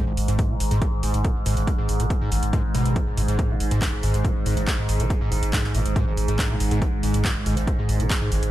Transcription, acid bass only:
0.07 G#1
0.28 G#2
0.50 A#2
0.71 G#2
0.82 G#1
1.03 G#2
1.25 A#2
1.46 G#2
1.57 G#1
1.78 G#2
2.00 A#2
2.21 G#2
2.32 G#1
2.53 G#2
2.75 B2
2.96 G#3
3.17 G#2
3.28 G#2
3.50 A#2
3.71 G#2
3.82 G#1
4.03 G#2
4.25 A#2
4.46 G#2
4.57 G#1
4.78 G#2
5.00 A#2
5.21 G#2
5.32 G#1
5.53 G#2
5.75 A#2
5.96 G#2
6.07 G#1
6.28 G#2
6.50 A#2
6.71 G#2
6.82 G#1
7.03 G#2
7.25 A#2
7.46 G#2
7.57 G#1
7.78 G#2
8.00 A#2
8.21 G#2
8.32 G#1

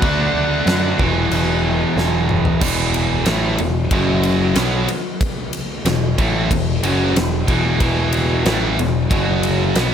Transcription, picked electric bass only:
0.02 D2
0.34 D2
0.66 F#2
0.99 E1
1.31 E1
1.96 E1
2.61 E1
3.26 A1
3.59 E1
3.91 F#1
4.56 B1
5.85 E1
6.18 A1
6.51 E1
6.83 F#1
7.16 E1
7.48 E1
7.80 E1
8.45 A1
8.78 E1
9.11 F#1
9.75 B1

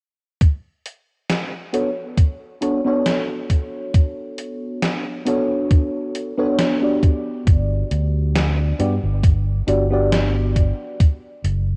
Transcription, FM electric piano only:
1.73 B3 D4 F#4 A4 C#5
2.61 B3 D4 F#4 A4 C#5
2.84 B3 D4 F#4 A4 C#5
5.25 B3 D4 F#4 A4 C#5
6.38 B3 D4 F#4 A4 C#5
6.81 B3 D4 F#4 G4 D5
8.79 B3 D4 F#4 G4 D5
9.67 B3 D4 F#4 G4 D5
9.90 B3 D4 F#4 G4 D5

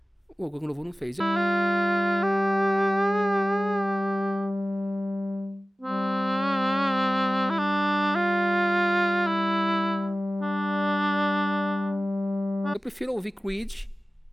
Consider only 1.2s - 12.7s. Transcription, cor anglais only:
Already playing: E4
1.36 F4
2.23 G4
3.08 G#4
3.30 G4
3.55 G#4
3.78 G4
5.81 C4
6.40 C#4
6.56 C4
6.73 C#4
6.89 C4
7.50 E4
7.59 D4
8.15 F4
9.27 E4
10.42 D4
12.66 D4

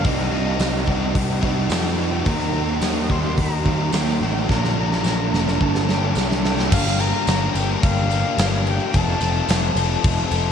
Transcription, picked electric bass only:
0.05 C2
0.31 C2
0.59 C2
0.88 C2
1.15 C2
1.70 F2
2.26 D#2
2.53 D#2
2.81 D#2
3.10 D#2
3.38 D#2
3.66 D#2
3.93 D#2
4.21 A1
4.49 A#1
4.76 A#1
5.04 A#1
5.32 F1
5.61 G1
6.16 C2
6.72 G1
7.28 G1
7.55 G1
7.83 G1
8.38 G1
8.94 F1
9.21 F1
9.49 F1
9.76 F1
10.04 F1
10.32 F1

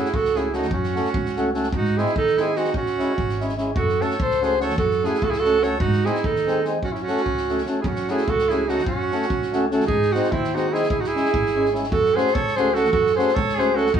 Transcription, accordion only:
0.35 A3 C#4 F#4 A4
0.53 A3 C#4 F#4 A4
0.95 A3 C#4 F#4 A4
1.37 A3 C#4 F#4 A4
1.54 A3 C#4 F#4 A4
1.98 G#3 C4 D#4 G#4
2.38 G#3 C4 D#4 G#4
2.56 G#3 C4 D#4 G#4
2.98 G#3 C#4 E4 G#4
3.40 G#3 C#4 E4 G#4
3.57 G#3 C#4 E4 G#4
4.00 A3 C#4 F#4 A4
4.41 A3 C#4 F#4 A4
4.59 A3 C#4 F#4 A4
5.03 A3 C#4 F#4 A4
5.44 A3 C#4 F#4 A4
5.62 A3 C#4 F#4 A4
6.05 G#3 C4 D#4 G#4
6.47 G#3 C4 D#4 G#4
6.64 G#3 C4 D#4 G#4
7.08 A3 C#4 F#4 A4
7.49 A3 C#4 F#4 A4
7.67 A3 C#4 F#4 A4
8.09 A3 C#4 F#4 A4
8.50 A3 C#4 F#4 A4
8.68 A3 C#4 F#4 A4
9.12 A3 C#4 F#4 A4
9.52 A3 C#4 F#4 A4
9.71 A3 C#4 F#4 A4
10.14 G#3 C4 D#4 G#4
10.55 G#3 C4 D#4 G#4
10.72 G#3 C4 D#4 G#4
11.14 G#3 C#4 E4 G#4
11.55 G#3 C#4 E4 G#4
11.73 G#3 C#4 E4 G#4
12.15 A3 C#4 F#4 A4
12.57 A3 C#4 F#4 A4
12.75 A3 C#4 F#4 A4
13.18 A3 C#4 F#4 A4
13.58 A3 C#4 F#4 A4
13.75 A3 C#4 F#4 A4

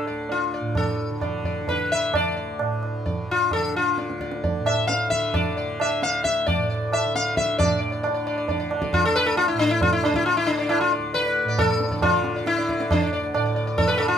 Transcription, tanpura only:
Already playing: A2 D3
0.10 D2
0.61 A2
1.11 D3
1.61 D3
2.10 D2
2.60 A2
3.10 D3
3.59 D3
4.10 D2
4.60 A2
5.08 D3
5.57 D3
6.07 D2
6.56 A2
7.06 D3
7.59 A2
8.10 D3
8.56 D3
9.04 D2
9.54 A2
10.01 D3
10.50 D3
10.99 D2
11.45 A2
11.93 D3
12.40 D3
12.88 D2
13.35 A2
13.83 D3

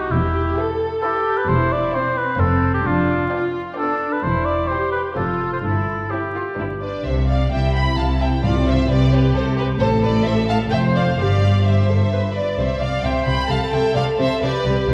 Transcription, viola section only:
0.10 G4
0.55 A4
1.01 G4
1.48 E4
1.92 C4
2.38 C4
2.84 D4
3.30 F4
3.76 D4
4.22 E4
4.69 G4
5.15 F4
5.63 E4
6.10 E4
6.34 F4
6.58 E4
6.81 D4
7.51 E4
8.43 F4
8.88 G4
9.80 A4
10.72 C5
11.18 G4
11.65 G4
11.88 A4
12.12 B4
12.35 D5
13.05 C5
13.51 A4
14.42 G4
14.88 F4

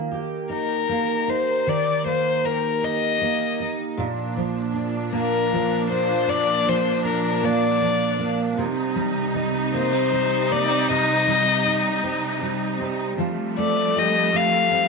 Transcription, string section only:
3.97 A#2 F3 D4
8.58 C3 G3 D#4
13.19 F3 G3 A3

